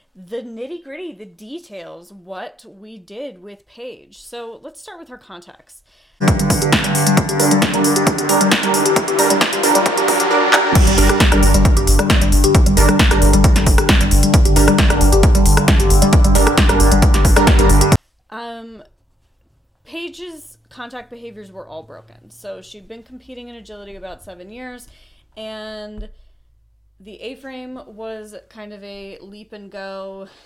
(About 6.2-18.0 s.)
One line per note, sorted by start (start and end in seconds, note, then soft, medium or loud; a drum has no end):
6.20 10.31 G2 medium
6.20 10.31 D3 medium
6.20 riser medium
6.28 kick loud
6.28 closed hi-hat medium
6.39 6.46 G3 medium
6.39 closed hi-hat medium
6.50 kick medium
6.50 open hi-hat loud
6.62 6.71 G4 medium
6.62 closed hi-hat medium
6.72 kick loud
6.72 snare loud
6.72 closed hi-hat loud
6.84 6.88 G3 loud
6.84 closed hi-hat medium
6.95 open hi-hat medium
7.06 7.13 G3 medium
7.06 closed hi-hat medium
7.17 kick loud
7.17 closed hi-hat loud
7.29 7.38 G4 medium
7.29 closed hi-hat medium
7.40 7.57 G3 medium
7.40 7.57 D4 medium
7.40 7.57 A#4 medium
7.40 open hi-hat loud
7.51 7.55 G3 medium
7.51 closed hi-hat medium
7.62 kick loud
7.62 snare loud
7.62 closed hi-hat medium
7.74 7.91 G3 medium
7.74 7.80 G3 medium
7.74 7.91 D4 medium
7.74 7.91 A#4 medium
7.74 closed hi-hat medium
7.84 open hi-hat medium
7.96 8.05 G4 medium
7.96 closed hi-hat medium
8.07 kick loud
8.07 closed hi-hat loud
8.18 8.28 G4 medium
8.18 closed hi-hat medium
8.29 8.47 G3 medium
8.29 8.47 D4 medium
8.29 8.47 A#4 medium
8.29 open hi-hat loud
8.41 8.45 G3 loud
8.41 closed hi-hat medium
8.51 kick loud
8.51 snare loud
8.51 closed hi-hat medium
8.63 8.69 G3 medium
8.63 8.80 G3 medium
8.63 8.80 D4 medium
8.63 8.80 A#4 medium
8.63 closed hi-hat medium
8.74 open hi-hat loud
8.86 8.95 G4 medium
8.86 closed hi-hat medium
8.96 kick loud
8.96 closed hi-hat loud
9.08 9.17 G4 medium
9.08 closed hi-hat soft
9.19 9.36 G3 medium
9.19 9.36 D4 medium
9.19 9.36 A#4 medium
9.19 open hi-hat loud
9.30 9.34 G3 loud
9.30 closed hi-hat medium
9.41 kick loud
9.41 snare loud
9.41 closed hi-hat medium
9.53 9.62 G4 medium
9.53 closed hi-hat medium
9.63 9.81 G3 medium
9.63 9.81 D4 medium
9.63 9.81 A#4 loud
9.63 open hi-hat loud
9.75 9.79 G3 loud
9.75 closed hi-hat soft
9.86 10.03 G3 medium
9.86 10.03 D4 medium
9.86 10.03 A#4 medium
9.86 kick loud
9.86 closed hi-hat medium
9.97 10.07 G4 medium
9.97 closed hi-hat medium
10.08 10.26 G3 medium
10.08 10.26 D4 medium
10.08 10.26 A#4 medium
10.08 kick medium
10.08 open hi-hat loud
10.20 10.29 G4 medium
10.20 closed hi-hat medium
10.31 10.48 G3 medium
10.31 10.48 D4 medium
10.31 10.48 A#4 loud
10.53 10.71 G3 medium
10.53 10.71 D4 medium
10.53 10.71 A#4 loud
10.53 clap medium
10.75 17.96 G2 medium
10.75 17.96 D3 medium
10.75 kick loud
10.75 closed hi-hat loud
10.75 crash loud
10.87 10.97 G1 medium
10.87 10.93 G3 medium
10.87 closed hi-hat medium
10.98 11.09 G1 loud
10.98 11.15 G3 medium
10.98 11.15 D4 medium
10.98 11.15 A#4 medium
10.98 open hi-hat loud
11.09 11.19 G4 medium
11.09 cross-stick medium
11.09 closed hi-hat medium
11.20 kick loud
11.20 snare loud
11.20 closed hi-hat medium
11.32 11.42 G1 medium
11.32 11.49 G3 medium
11.32 11.36 G3 loud
11.32 11.49 D4 medium
11.32 11.49 A#4 medium
11.32 cross-stick medium
11.32 closed hi-hat medium
11.43 11.53 G1 loud
11.43 open hi-hat medium
11.54 11.65 G1 medium
11.54 11.61 G3 medium
11.54 closed hi-hat medium
11.65 kick loud
11.65 closed hi-hat loud
11.77 11.87 G1 medium
11.77 11.86 G4 medium
11.77 closed hi-hat medium
11.87 11.99 G1 medium
11.87 open hi-hat loud
11.99 12.03 G3 loud
11.99 cross-stick medium
11.99 closed hi-hat medium
12.10 kick loud
12.10 snare loud
12.10 closed hi-hat loud
12.21 12.31 G1 medium
12.21 12.28 G3 medium
12.21 closed hi-hat medium
12.32 12.44 G1 loud
12.32 open hi-hat medium
12.44 12.53 G4 medium
12.44 closed hi-hat medium
12.55 kick loud
12.55 closed hi-hat loud
12.66 12.76 G1 medium
12.66 12.70 G3 loud
12.66 closed hi-hat medium
12.77 12.88 G1 loud
12.77 12.95 G3 medium
12.77 12.95 D4 medium
12.77 12.95 A#4 medium
12.77 open hi-hat loud
12.89 12.95 G3 medium
12.89 cross-stick medium
12.89 closed hi-hat medium
12.99 kick loud
12.99 snare loud
12.99 closed hi-hat loud
13.11 13.21 G1 medium
13.11 13.28 G3 medium
13.11 13.28 D4 medium
13.11 13.20 G4 medium
13.11 13.28 A#4 medium
13.11 cross-stick medium
13.11 closed hi-hat medium
13.22 13.33 G1 loud
13.22 open hi-hat loud
13.33 13.44 G1 medium
13.33 13.37 G3 loud
13.33 closed hi-hat medium
13.44 kick loud
13.44 closed hi-hat loud
13.56 13.66 G1 medium
13.56 13.62 G3 medium
13.56 snare soft
13.56 closed hi-hat medium
13.67 13.78 G1 loud
13.67 kick medium
13.67 open hi-hat loud
13.78 13.88 G4 medium
13.78 cross-stick medium
13.78 closed hi-hat medium
13.89 kick loud
13.89 snare loud
13.89 closed hi-hat loud
14.00 14.11 G1 medium
14.00 14.04 G3 loud
14.00 closed hi-hat medium
14.11 14.23 G1 loud
14.11 open hi-hat loud
14.23 14.29 G3 medium
14.23 closed hi-hat medium
14.34 kick loud
14.34 closed hi-hat loud
14.45 14.55 G1 medium
14.45 14.55 G4 medium
14.45 closed hi-hat medium
14.56 14.68 G1 loud
14.56 14.74 G3 medium
14.56 14.74 D4 medium
14.56 14.74 A#4 medium
14.56 open hi-hat loud
14.68 14.71 G3 loud
14.68 cross-stick medium
14.68 closed hi-hat medium
14.78 kick loud
14.78 snare loud
14.78 closed hi-hat loud
14.90 15.00 G1 medium
14.90 14.96 G3 medium
14.90 15.07 G3 medium
14.90 15.07 D4 medium
14.90 15.07 A#4 medium
14.90 cross-stick medium
14.90 closed hi-hat medium
15.01 15.12 G1 loud
15.01 open hi-hat loud
15.12 15.23 G1 medium
15.12 15.22 G4 medium
15.12 closed hi-hat medium
15.23 kick loud
15.23 closed hi-hat loud
15.35 15.45 G1 medium
15.35 15.39 G3 loud
15.35 closed hi-hat medium
15.46 15.57 G1 loud
15.46 open hi-hat loud
15.57 15.64 G3 medium
15.57 cross-stick medium
15.57 closed hi-hat medium
15.68 kick loud
15.68 snare loud
15.68 closed hi-hat loud
15.80 15.90 G1 medium
15.80 15.89 G4 medium
15.80 closed hi-hat medium
15.90 16.02 G1 loud
15.90 open hi-hat medium
16.02 16.06 G3 loud
16.02 closed hi-hat medium
16.13 kick loud
16.13 closed hi-hat loud
16.24 16.35 G1 medium
16.24 16.31 G3 medium
16.24 closed hi-hat soft
16.35 16.47 G1 loud
16.35 16.53 G3 medium
16.35 16.53 D4 medium
16.35 16.53 A#4 medium
16.35 open hi-hat loud
16.47 16.56 G4 medium
16.47 cross-stick loud
16.47 closed hi-hat soft
16.58 kick loud
16.58 snare loud
16.58 closed hi-hat medium
16.69 16.79 G1 medium
16.69 16.86 G3 medium
16.69 16.73 G3 loud
16.69 16.86 D4 medium
16.69 16.86 A#4 medium
16.69 cross-stick medium
16.69 closed hi-hat medium
16.80 16.91 G1 loud
16.80 open hi-hat loud
16.92 17.02 G1 medium
16.92 16.98 G3 medium
16.92 closed hi-hat medium
17.02 kick loud
17.02 closed hi-hat loud
17.14 17.24 G1 medium
17.14 17.23 G4 medium
17.14 snare soft
17.14 closed hi-hat medium
17.25 17.36 G1 loud
17.25 kick medium
17.25 open hi-hat loud
17.36 17.56 G3 loud
17.36 17.40 G3 loud
17.36 17.56 D4 medium
17.36 17.56 A#4 loud
17.36 cross-stick medium
17.36 closed hi-hat medium
17.47 kick loud
17.47 snare loud
17.47 closed hi-hat medium
17.59 17.69 G1 medium
17.59 17.69 G3 medium
17.59 17.65 G3 medium
17.59 17.69 D4 medium
17.59 17.69 A#4 loud
17.59 closed hi-hat medium
17.69 17.81 G1 loud
17.69 open hi-hat medium
17.81 17.90 G4 medium
17.81 closed hi-hat medium
17.92 kick loud
17.92 closed hi-hat medium